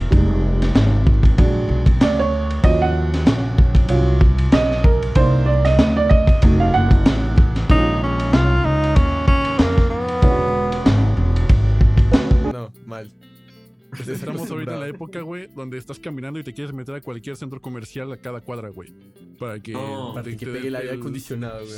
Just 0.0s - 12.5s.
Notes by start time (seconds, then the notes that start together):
0.11 F1 G3 G#3 D#4, kick, ride
0.62 snare, ride
0.75 G#1, snare, hi-hat pedal, ride
1.07 kick
1.23 kick, ride
1.38 A#1 F#3 G#3 D4, kick, ride
1.69 B1
1.86 kick, ride
2.00 D2 D5, snare, hi-hat pedal, ride
2.20 C#5
2.50 ride
2.63 D#2 F3 F#3 C#4 D#5, kick, ride
2.82 F#5
3.14 snare, ride
3.26 A#1, snare, hi-hat pedal, ride
3.58 kick
3.75 kick, ride
3.88 C2 F#3 C#4 F4, ride
4.21 kick
4.38 ride
4.52 B1 D#5, snare, hi-hat pedal, ride
4.71 snare
4.84 A#4, kick
5.02 ride
5.15 C2 A#3 D#4 C5 D5, kick, ride
5.46 D5
5.65 D#5, snare, ride
5.79 D2, snare, hi-hat pedal, ride
5.97 D5
6.09 D#5, kick
6.27 muted upright bass stroke, kick, ride
6.42 F1 F#3 A3 D#4, kick, ride
6.60 F5
6.74 F#1 F#5
6.91 kick, ride
7.06 A1, snare, hi-hat pedal, ride
7.38 kick
7.56 snare, ride
7.69 A#1 D#3 G#3 C#4 D#4 E4, kick, ride
7.79 F4
8.03 C#4
8.19 ride
8.33 C2 F4, snare, hi-hat pedal, ride
8.64 C#2 D#4
8.83 ride
8.96 D#2 C#4, kick, ride
9.27 C#4, kick
9.45 ride
9.58 F2 A#3, snare, hi-hat pedal, ride
9.78 kick, snare
9.90 B3
10.08 ride
10.21 E1 D3 G#3 B3 C#4 E4, kick, ride
10.30 F#4
10.72 ride
10.85 G#1, snare, hi-hat pedal, ride
11.17 E1
11.36 ride
11.49 G#1, kick, ride
11.81 kick
11.98 kick, ride
12.11 D2 F#4 B4, snare, hi-hat pedal, ride
12.31 kick
12.44 D4 G#4